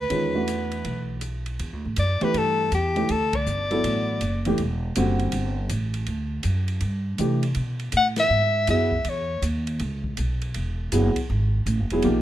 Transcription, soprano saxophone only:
Already playing: B4
2.00 D5
2.24 B4
2.38 A4
2.74 G4
3.11 A4
3.36 D5
7.97 F#5
8.20 E5
8.70 E5
9.09 C#5

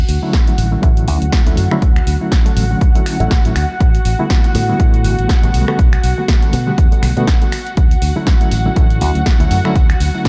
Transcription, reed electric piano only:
0.22 D3 F#3 A3 C#4 E4
0.47 D3 F#3 A3 C#4 E4
0.72 D3 F#3 A3 C#4 E4
0.82 D3 F#3 A3 C#4 E4
1.46 D3 F#3 A3 C#4 E4
1.71 D3 F#3 A3 C#4 E4
2.20 D3 F#3 A3 C#4 E4
2.45 D3 F#3 A3 C#4 A4
2.70 D3 F#3 A3 C#4 F#4
2.95 D3 F#3 A3 C#4 E4
3.20 D3 F#3 A3 C#4 E4
3.45 D3 F#3 A3 C#4 E4
4.19 D3 G3 A3 B3 E4
4.44 D3 G3 A3 B3 E4
4.68 D3 G3 A3 B3 E4
4.79 D3 G3 A3 B3
5.43 D3 G3 A3 B3 F#4
5.68 D3 G3 A3 B3 F#4
6.17 D3 G3 A3 B3 F#4
6.42 D3 G3 A3 B3 A4
6.67 D3 G3 A3 B3 G4
6.92 D3 G3 A3 B3 F#4
7.17 D3 G3 A3 B3 F#4
7.41 D3 G3 A3 B3 F#4
8.16 D3 F#3 A3 C#4 E4
8.41 D3 F#3 A3 C#4 E4
8.65 D3 F#3 A3 C#4 E4
8.75 D3 F#3 A3 C#4 E4
9.40 D3 F#3 A3 C#4 E4
9.64 D3 F#3 A3 C#4 E4
10.14 D3 F#3 A3 C#4 E4

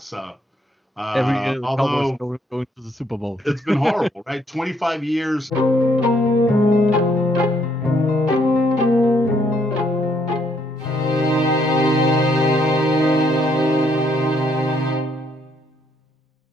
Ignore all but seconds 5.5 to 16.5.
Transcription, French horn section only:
5.57 C4
6.02 A#3
6.49 G#3
6.95 F3
7.85 D#3
8.32 C4
8.78 A#3
9.28 G#3
9.71 G3
9.78 F3
10.85 D#3

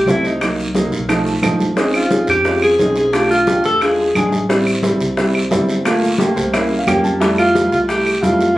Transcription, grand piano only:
0.07 G3 A3 C4
0.41 F#3 A#3 D#4
0.75 F#3 A#3 D#4
1.09 F3 A3 D#4
1.43 F3 A3 D#4
1.77 G#3 C4 C#4 D#4
2.11 G#3 C4 C#4 D#4
2.45 G#3 C4 C#4 F4
2.79 G#3 C4 C#4 D#4
3.13 A3 D4 F4
3.47 A3 D4 G4
3.82 G#3 D4 F4
4.15 G#3 D4 G#4
4.49 G3 C4 E4
4.83 G3 C4 E4
5.17 G3 C4 E4
5.51 G3 C4 E4
5.86 A3 A#3 F4
6.19 A3 A#3 G4
6.36 C5
6.53 A#3 C#4 E4 C#5
6.79 F5
6.87 A#3 C#4 G4 G5
7.04 A5
7.20 G3 A3 E4
7.55 G3 A3 E4
7.89 G3 A3 E4
8.22 G3 A3 E4

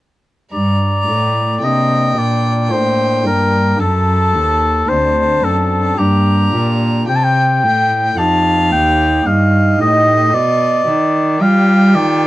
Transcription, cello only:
0.53 G2
1.08 A2
1.63 C3
2.17 A#2
2.71 A2
3.25 G2
3.79 F#2
4.34 D#2
4.88 D2
5.43 F#2
5.98 G2
6.53 A#2
7.09 C3
7.64 A2
8.18 F2
8.72 D#2
9.26 G2
9.79 A2
10.33 B2
10.87 D#3
11.40 G3
11.95 D#3

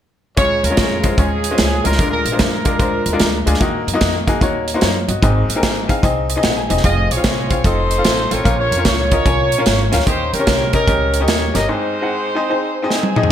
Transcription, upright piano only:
0.37 C#3 G#3 C#4 F4 C#5
0.70 G#3 C#4 F4 C#5
1.03 G#3 C#4 F4 C5
1.17 G#3 C#4 F4 C#5
1.51 G#3 C#4 F4 C5
1.84 G#3 C#4 F4 A#4
1.99 D3 G#3 D4 F4 A#4
2.32 G#3 D4 F4 C5
2.65 G#3 D4 F4 A#4
2.79 G#3 D4 F4 C5
3.12 G#3 D4 F4 A#4
3.46 G#3 D4 F4 G#4
3.60 D#3 A#3 D#4 F#4 D#5
3.94 A#3 D#4 F#4 D#5
4.27 A#3 D#4 F#4 G#4
4.41 A#3 D#4 F#4 C#5
4.74 A#3 D#4 F#4 C5
4.82 F4 C#5
5.08 F#4 D#5
5.22 G#2 C4 D#4 G#4 D#5
5.55 C4 D#4 G#4 A#4
5.88 C4 D#4 G#4 F5
6.02 C4 D#4 G#4 D#5
6.30 D#5
6.36 C4 D#4 G#4 D#5
6.44 F#5
6.57 G#5
6.69 C4 D#4 G#4 D#5
6.83 C4 F4 G#4 F5
7.16 C4 F4 G#4 F5
7.50 C4 F4 G#4 F5
7.64 C4 F4 A4 D#5
7.97 C4 F4 A4 F5
8.30 C4 F4 A4 C5
8.44 A#2 C#4 F4 A#4 F5
8.77 C#4 F4 A#4 C#5
9.11 C#4 F4 A#4 D#5
9.25 C#4 F4 A#4 G#5
9.58 C#4 F4 A#4 F5
9.92 C#4 F4 A#4 F5
10.06 D#3 C#4 G4 A#4 D#5
10.39 C#4 G4 A#4 C#5
10.73 C#4 G4 A#4 D#5
10.87 C#4 G4 A#4 D#5
11.20 C#4 G4 A#4 D#5
11.54 C#4 G4 A#4 D#5
11.68 G#2 C4 D#4 G#4 D#5
12.01 C4 D#4 G#4 F#5
12.35 C4 D#4 G#4 D#5
12.49 C4 D#4 G#4 C5
12.82 C4 D#4 G#4 D#5
13.16 C4 D#4 G#4 D#5

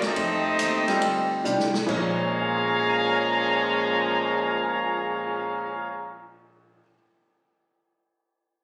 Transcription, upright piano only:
Already playing: F#3 C#4 D#4 F4 A#4
0.88 G3 C4 D#4 F4 A4
1.44 G3 D4 D#4 F4 G4
1.86 A#2 F3 G#3 C#4 D#4 C#5
2.32 D#5
2.39 G#5
2.47 C6
2.56 D#6
2.66 G#6
2.77 C7
2.89 D#7

